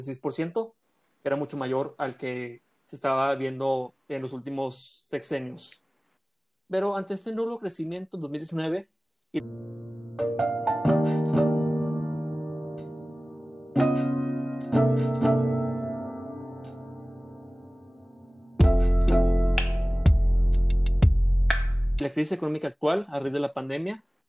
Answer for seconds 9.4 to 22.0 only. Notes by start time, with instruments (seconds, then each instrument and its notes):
Already playing: felt piano A#2 A3 D4 C5
10.19 felt piano A#4 D5
10.39 felt piano D5 F5
10.67 felt piano F5 A5
10.85 felt piano D#3 A#3 G4
10.89 felt piano D5
11.33 felt piano D#3 A#3 G4
11.38 felt piano D5
13.76 felt piano C#3 B3 F4
13.80 felt piano D#5
14.72 felt piano C3 A#3 D4 A4
14.76 felt piano E5
15.21 felt piano C3 A#3 D4 A4
15.25 felt piano E5
18.59 808-style bass F1, felt piano F3 C4 A4, kick, closed hi-hat
18.64 felt piano E5
19.08 felt piano F3 C4 A4, closed hi-hat
19.12 felt piano E5
19.58 finger snap, closed hi-hat
20.06 808-style bass F1, kick, closed hi-hat
20.54 closed hi-hat
20.70 closed hi-hat
20.86 closed hi-hat
21.02 808-style bass F1, kick, closed hi-hat
21.50 808-style bass E1, finger snap, closed hi-hat